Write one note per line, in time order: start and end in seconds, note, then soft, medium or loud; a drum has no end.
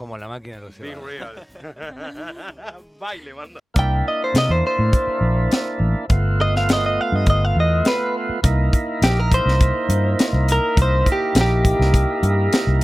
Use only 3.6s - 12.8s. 3.74 4.01 C2 medium
3.74 6.05 A#3 medium
3.74 6.06 D4 soft
3.74 6.06 E4 medium
3.74 kick medium
3.74 closed hi-hat soft
3.79 4.06 G5 medium
4.08 4.22 D#5 medium
4.24 4.36 C5 medium
4.34 4.48 C3 medium
4.34 4.51 D#5 medium
4.34 snare medium
4.34 closed hi-hat medium
4.49 4.62 E2 medium
4.49 4.64 C5 medium
4.67 5.79 C5 medium
4.79 4.91 A2 medium
4.93 kick medium
4.93 closed hi-hat medium
5.07 muted fingered electric bass stroke soft
5.21 5.46 A#1 medium
5.52 snare medium
5.52 closed hi-hat soft
5.80 5.93 A1 medium
6.09 6.98 G1 medium
6.09 8.39 A3 medium
6.09 8.40 B3 medium
6.09 8.41 F4 medium
6.09 kick loud
6.09 closed hi-hat medium
6.41 6.55 D#5 medium
6.56 6.69 F5 medium
6.56 snare soft
6.69 snare loud
6.69 closed hi-hat medium
6.73 6.85 D#5 medium
6.86 7.01 D#5 medium
7.01 7.16 F5 medium
7.12 7.24 G2 medium
7.12 7.28 D#5 medium
7.26 7.52 G1 medium
7.26 7.45 D#5 medium
7.26 kick medium
7.26 closed hi-hat soft
7.45 7.57 F5 medium
7.56 7.81 E2 medium
7.60 7.86 D#5 medium
7.85 8.15 B4 medium
7.85 snare medium
7.85 closed hi-hat soft
8.29 muted fingered electric bass stroke soft
8.43 8.68 C2 loud
8.43 12.83 A#3 medium
8.43 12.83 D#4 medium
8.43 12.83 E4 medium
8.43 kick loud
8.43 closed hi-hat medium
8.73 kick medium
8.73 closed hi-hat medium
9.02 9.40 A#1 medium
9.02 9.20 G4 medium
9.02 snare loud
9.02 closed hi-hat medium
9.20 9.32 A#4 medium
9.32 10.46 C5 medium
9.32 kick medium
9.32 closed hi-hat medium
9.46 9.71 C2 medium
9.46 snare soft
9.61 kick medium
9.61 closed hi-hat medium
9.89 10.14 G2 medium
9.89 closed hi-hat medium
10.19 snare medium
10.19 closed hi-hat medium
10.33 10.58 C2 medium
10.49 10.78 A#4 medium
10.49 closed hi-hat medium
10.77 11.02 C2 loud
10.77 kick loud
10.77 closed hi-hat medium
10.82 11.08 C5 medium
11.06 kick medium
11.06 closed hi-hat medium
11.12 11.37 G4 medium
11.35 11.73 A#1 medium
11.35 snare loud
11.35 closed hi-hat medium
11.41 12.83 G4 medium
11.65 kick medium
11.65 closed hi-hat medium
11.79 12.04 C2 medium
11.79 snare soft
11.94 kick loud
11.94 closed hi-hat medium
12.23 12.47 G2 medium
12.23 closed hi-hat medium
12.53 snare medium
12.53 closed hi-hat medium
12.67 12.83 C2 medium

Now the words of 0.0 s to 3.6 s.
como la máquina de los Be cebados. real. Baile, manda.